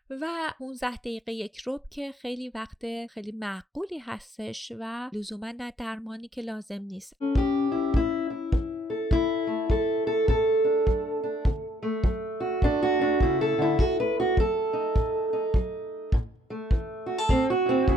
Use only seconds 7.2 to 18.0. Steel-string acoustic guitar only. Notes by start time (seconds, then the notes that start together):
Already playing: A2 C#4 A4
7.36 E3 G4
7.72 E4
7.94 A2 E4
8.30 E4
8.53 E3
8.90 A4
9.12 D3 E4
9.47 A3
9.70 F#3 A4
10.07 A4
10.28 A2 A4
10.64 D4
10.87 F#3
11.23 D4
11.46 D3
11.82 A3
12.04 F#3
12.40 F#4
12.63 A2 D4
12.82 F#4
12.99 A3 D4
13.22 C#3 E4
13.41 A4
13.58 D3 E4
13.80 D#3 F#4
14.00 B4
14.20 F#4
14.38 F#3 A4
14.73 D#4
14.96 A2
15.33 D#4
15.55 F#3
16.14 A2
16.50 A3
16.72 E3
17.06 F#4
17.18 A4
17.30 A2 C4
17.50 F#4
17.66 C4 E4
17.88 C#3 E4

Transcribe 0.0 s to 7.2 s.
و 15 دقیقه یک روب که خیلی وقت خیلی معقولی هستش و لزوما نه درمانی که لازم نیست.